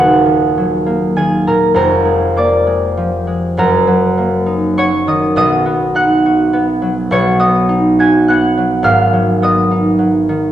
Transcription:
harp
Already playing: D#1 D#2 F#3 A#3 F#4 F#5
0.26 D#3
0.58 F#3
0.86 A#3
1.16 D#3 G#4 G#5
1.47 A#2 A#4 A#5
1.74 F1 F2 A#4 A#5
2.05 G#3
2.36 A#3 D5 D6
2.67 G#3
2.97 F3
3.27 G#3
3.57 F#1 F#2 A#4 A#5
3.87 F#3
4.18 A#3
4.46 D#4
4.77 F#3 C#5 C#6
5.07 D#3 D#5 D#6
5.36 B1 B2 D#5 D#6
5.66 B3
5.95 D#4 F#5 F#6
6.26 F#4
6.53 B3
6.82 F#3
7.11 B1 B2 C#5 C#6
7.39 B3 D#5 D#6
7.69 D#4
7.99 F#4 G#5 G#6
8.28 B3 F#5 F#6
8.57 F#3
8.83 G#1 G#2 F5 F6
9.13 F#3
9.42 B3 D#5 D#6
9.71 D#4
9.99 F#3
10.29 D#3

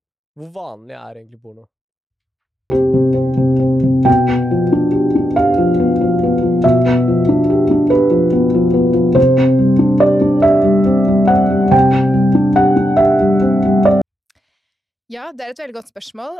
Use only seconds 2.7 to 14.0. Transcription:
felt piano
Already playing: C3 C4 C5
2.70 C4 G4
2.94 C3
3.14 C4
3.37 C3
3.60 C4
3.83 C3
4.05 B2 G5
4.28 B3
4.51 F3
4.73 D4
4.92 G4
5.15 D4
5.36 G4 F5
5.58 F3
5.80 B3
6.01 F3
6.23 B3
6.42 F3
6.64 B2 E5
6.86 B3
7.08 F3
7.29 D4
7.50 G4
7.71 D4
7.90 G4 B4
8.11 F3
8.32 B3
8.55 F3
8.74 B3
8.93 F3
9.15 C3 C5
9.38 C4
9.59 G3
9.79 D4
10.00 G4 D5
10.21 D4
10.42 G4 E5
10.64 G3
10.86 C4
11.08 G3
11.27 C4 F#5
11.50 G3
11.71 C3 G5
11.93 C4
12.14 G3
12.35 D4
12.56 G4 F#5
12.76 D4
12.97 G4 E5
13.20 G3
13.42 C4
13.65 G3
13.85 C4 D5

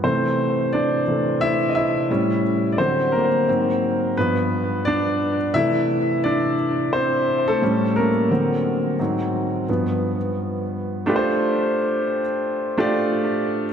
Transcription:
grand piano
0.04 C3 E3 A3 C4 C5
0.73 D4 D5
1.08 C3 E3 A3
1.41 E4 E5
1.69 D#5
1.75 E4 E5
2.10 A2 G3 C#4
2.72 D5
2.78 D3 F#3 C4 C5
3.12 A#3 A#4
3.48 G#2 F#3 C4
4.17 G2 F3 B3 B4
4.85 D4 D5
5.54 C3 E3 A3 E4 E5
6.24 D4 D5
6.93 C4 C5
7.48 A3 A4
7.62 A2 G3 C#4
7.96 A#3 A#4
8.30 D3 F#3 C4
8.99 G#2 F#3 C4
9.69 G2 F3 B3
11.06 A3 D4 F4 G4 B4
11.16 C5
12.78 A3 D4 F4 G4 D5

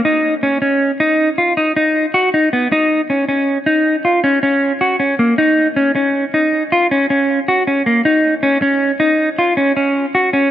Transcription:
clean electric guitar
0.05 D#4
0.43 C#4
0.62 C#4
1.00 D#4
1.38 F4
1.57 D#4
1.76 D#4
2.14 F#4
2.34 D#4
2.53 B3
2.72 D#4
3.10 C#4
3.29 C#4
3.66 D#4
4.05 F4
4.24 C#4
4.43 C#4
4.81 F#4
5.00 C#4
5.19 A#3
5.38 D#4
5.76 C#4
5.95 C#4
6.34 D#4
6.72 F4
6.91 C#4
7.10 C#4
7.48 F#4
7.67 C#4
7.86 A#3
8.05 D#4
8.43 C#4
8.62 C#4
9.00 D#4
9.39 F4
9.57 C#4
9.77 C#4
10.15 F#4
10.33 C#4

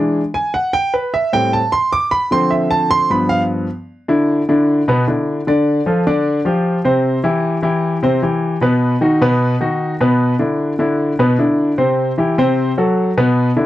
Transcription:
grand piano
Already playing: E3 G#3 D4
0.34 G#5
0.54 F#5
0.73 G5
0.94 B4
1.14 E5
1.33 A2 G3 C4 G5
1.53 A5
1.72 C6
1.93 D6
2.11 B5
2.31 D3 F3 C4 C6
2.50 E5
2.71 A5
2.91 C6
3.10 G2 F3 B3 B5
3.29 F5
4.08 D3 D4 E4
4.49 D3 D4 E4
4.88 B2 B3 B4
5.08 D3 D4 E4
5.47 D3 D4 D5
5.86 F3 F4 A4
6.07 D3 D4 D5
6.45 F3 F4 G4
6.85 C3 C4 C5
7.24 E3 E4 G4
7.62 E3 E4 G4
8.03 C3 C4 C5
8.22 E3 E4 G4
8.61 B2 B3 B4
9.01 D#3 D#4 F#4
9.21 B2 B3 B4
9.61 D#3 D#4 F#4
10.00 B2 B3 B4
10.39 D3 D4 E4
10.79 D3 D4 E4
11.19 B2 B3 B4
11.39 D3 D4 E4
11.78 C3 C4 C5
12.18 E3 E4 G4
12.38 C3 C4 C5
12.78 F#3 F#4 A4
13.18 B2 B3 B4
13.56 D3 D4 E4

